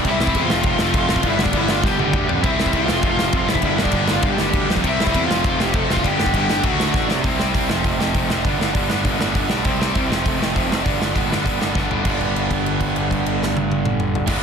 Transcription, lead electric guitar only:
X:1
M:4/4
L:1/16
Q:1/4=200
K:Gmix
V:1 name="Lead electric guitar"
[Ee]2 [Ee]3 [Ff]3 [Ff]4 [Ff]2 [Ff]2 | [Ee]2 [Dd]2 [Ee]2 [Ff]2 [Gg]6 z2 | [Ee]2 [Ee]3 [Ff]3 [Ff]4 [Ff]2 [Ee]2- | [Ee]2 [Dd]4 [Ff]2 [Gg]6 z2 |
[Ee]2 [Ee]3 [Ff]3 [Ff]2 [Gg]2 [Aa]2 [Ff]2 | [Gg]4 [Gg]4 [^F^f]6 z2 | z16 | z16 |
z16 | z16 | z16 | z16 |]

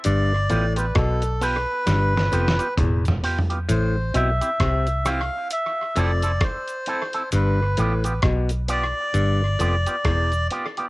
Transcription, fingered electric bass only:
X:1
M:4/4
L:1/16
Q:"Swing 16ths" 1/4=66
K:Gmix
V:1 name="Fingered electric bass" clef=bass
G,,,2 A,,,2 B,,,3 z G,,,2 F,,, z E,,,2 z2 | A,,,2 B,,, z C,,3 z3 F,,,2 z4 | G,,,2 A,,,2 B,,,3 z G,,,2 F,,, z E,,,2 z2 |]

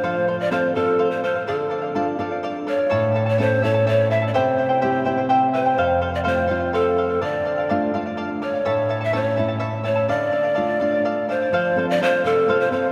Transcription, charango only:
X:1
M:6/8
L:1/16
Q:3/8=84
K:Dm
V:1 name="Charango"
[Acf]2 [Acf] [cf] [Acf]2 [Acf] [cf] [Acf]2 [Acf] [cf] | [Adf]2 [Adf] [df] [Adf]2 [Adf] [df] [Adf]2 [Adf] [df] | [EA^cea]2 [EAea] [EAa] [EAcea]2 [EAea] [EAa] [EAcea]2 [EAea] [EAa] | [EGceg]2 [Eceg] [Ecg] [EGceg]2 [Eceg] [Ecg] [EGceg]2 [Eceg] [Ecg] |
[Acf]2 [Acf] [cf] [Acf]2 [Acf] [cf] [Acf]2 [Acf] [cf] | [Adf]2 [Adf] [df] [Adf]2 [Adf] [df] [Adf]2 [Adf] [df] | [EA^cea]2 [EAea] [EAa] [EAcea]2 [EAea] [EAa] [EAcea]2 [EAea] [EAa] | [Adf]2 [Adf] [df] [Adf]2 [Adf] [df] [Adf]2 [Adf] [df] |
[Acf]2 [Acf] [cf] [Acf]2 [Acf] [cf] [Acf]2 [Acf] [cf] |]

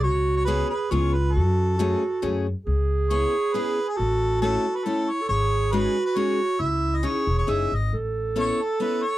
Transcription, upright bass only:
X:1
M:3/4
L:1/8
Q:"Swing" 1/4=137
K:F#m
V:1 name="Upright bass" clef=bass
C,,4 C,,2 | F,,4 F,,2 | [K:C#m] C,,4 z2 | A,,,4 z2 |
G,,,4 z2 | C,,3 E,,, F,,, G,,, | A,,,4 z2 |]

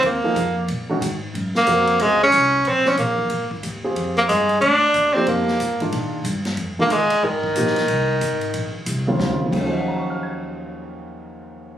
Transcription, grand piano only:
X:1
M:4/4
L:1/8
Q:"Swing" 1/4=183
K:Ebdor
V:1 name="Grand piano"
z [F,B,EA] z3 [E,A,DG] z2 | z2 [CFGB]3 z3 | z6 z [CF=GA]- | [CF=GA]2 z4 z [F,B,EG]- |
[F,B,E=G]2 z [E,A,=DF]3 z2 | z [E,A,=DF] z4 [F,B,E=G] z | z6 z [D,G,CF] | [E,,E,G,A,DF] z [E,,E,F,G,A,DAcegbd'f'a']6- |
[E,,E,F,G,A,DAcegbd'f'a']8 |]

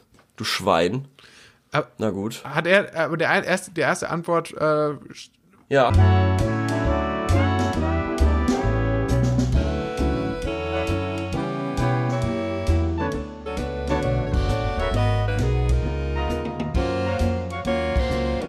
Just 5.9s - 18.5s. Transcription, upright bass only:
X:1
M:4/4
L:1/8
Q:"Swing" 1/4=133
K:D
V:1 name="Upright bass" clef=bass
F,,2 A,,2 D,,2 F,,2 | E,, z D,, z A,,,2 B,,,2 | D,, z (3C,, A,,, F,,, E,,2 F,,2 | C,2 B,,2 F,,2 E,,2 |
D,,2 C,,2 (3B,,, A,,, F,,, (3A,,, F,,, D,,, | ^G,,,2 B,,,2 C,,2 ^D,,2 | F,,2 ^E,,2 _E,, z C,, z |]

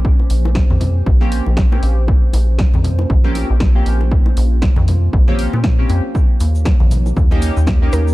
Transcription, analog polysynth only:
X:1
M:4/4
L:1/16
Q:"Swing 16ths" 1/4=118
K:Bbdor
V:1 name="Analog polysynth"
z8 z [B,CDG]2 z2 [B,CDG]2 z | z8 z [B,CDG]2 z2 [B,CDG]2 z | z8 z [B,CDG]2 z2 [B,CDG]2 z | z8 z [B,DEG]2 z2 [B,DEG]2 z |]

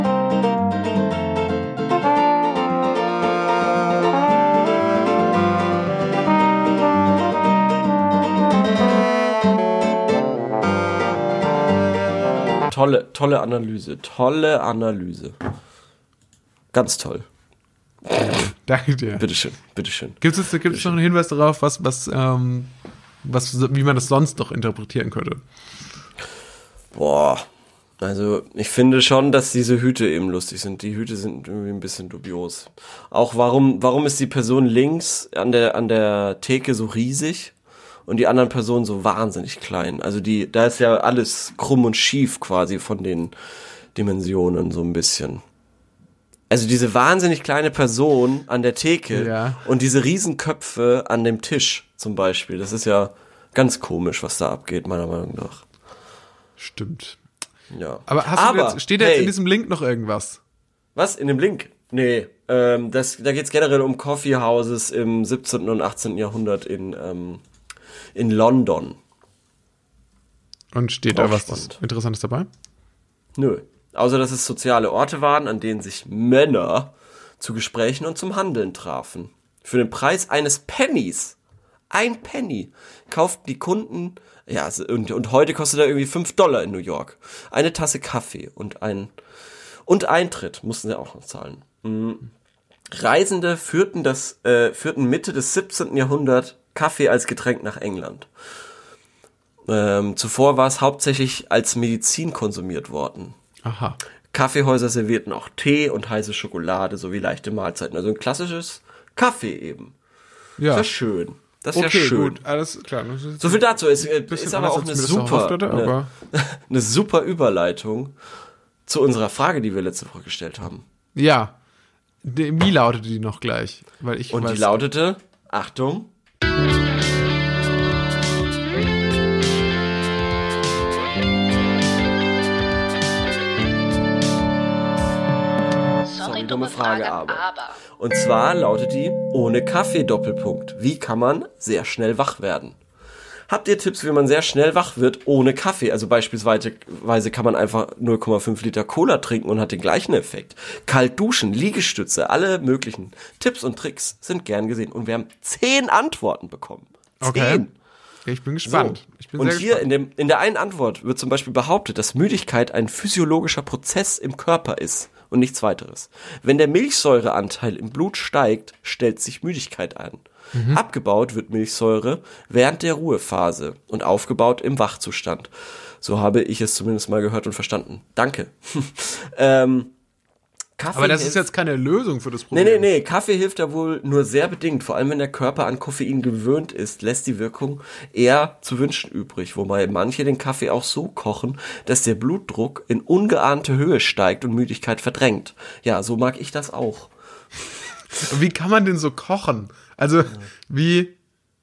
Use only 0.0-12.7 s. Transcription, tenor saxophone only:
X:1
M:4/4
L:1/8
Q:1/4=113
K:Gm
V:1 name="Tenor saxophone" clef=bass
z8 | F,8 | G,4 F,2 G,2 | G,6- G, z |
A,4 ^F,2 D, C, | F,2 G,6 |]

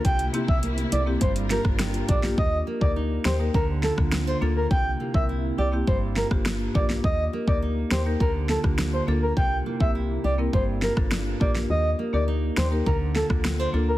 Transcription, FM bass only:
X:1
M:4/4
L:1/16
Q:1/4=103
K:Eblyd
V:1 name="FM bass" clef=bass
C,,2 z C,,3 C,,2 G,,,3 G,,,3 B,,,2 | E,,2 z D,,3 E,,2 D,,3 D,,3 D,,2 | C,,2 z C,,3 C,,2 G,,,3 G,,,3 B,,,2 | E,,2 z D,,3 E,,2 D,,3 D,,3 D,,2 |
C,,2 z C,,3 C,,2 G,,,3 G,,,3 B,,,2 | E,,2 z D,,3 E,,2 D,,3 D,,3 D,,2 |]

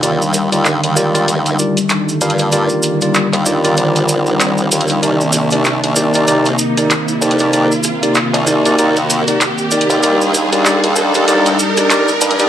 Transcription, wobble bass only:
X:1
M:4/4
L:1/16
Q:"Swing 16ths" 1/4=96
K:Eb
V:1 name="Wobble bass" clef=bass
E,,3 E,,2 E,,3 E,,2 z4 G,,2- | G,, z4 E,,3 B,,,6 E,,2 | C,,3 C,,2 C,,3 C,,2 z4 F,,2- | F,, z4 C,,3 E,,3 z4 E,, |
E,,3 E,,2 E,,3 E,,2 z4 G,,2 |]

